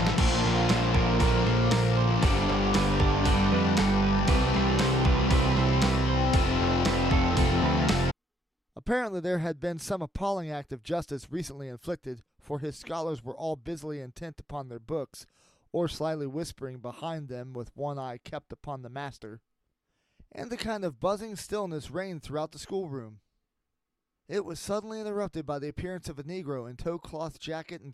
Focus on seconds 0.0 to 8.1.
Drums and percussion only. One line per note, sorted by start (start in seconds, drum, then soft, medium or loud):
0.07 snare medium
0.18 kick loud
0.18 open hi-hat medium
0.18 crash loud
0.69 snare loud
0.69 open hi-hat medium
0.95 kick medium
1.20 kick medium
1.20 open hi-hat medium
1.47 snare soft
1.71 snare loud
1.71 open hi-hat medium
2.23 kick loud
2.23 open hi-hat medium
2.50 snare soft
2.74 snare loud
2.74 open hi-hat medium
3.00 kick medium
3.25 kick medium
3.25 open hi-hat medium
3.77 snare loud
3.77 open hi-hat medium
4.28 kick loud
4.28 open hi-hat medium
4.54 snare soft
4.79 snare medium
4.79 open hi-hat medium
5.05 kick medium
5.31 kick medium
5.31 open hi-hat medium
5.57 snare soft
5.82 snare loud
5.82 open hi-hat medium
6.33 kick loud
6.33 open hi-hat medium
6.85 snare loud
6.85 open hi-hat medium
7.11 kick medium
7.37 kick medium
7.37 open hi-hat medium
7.89 snare loud
7.89 open hi-hat medium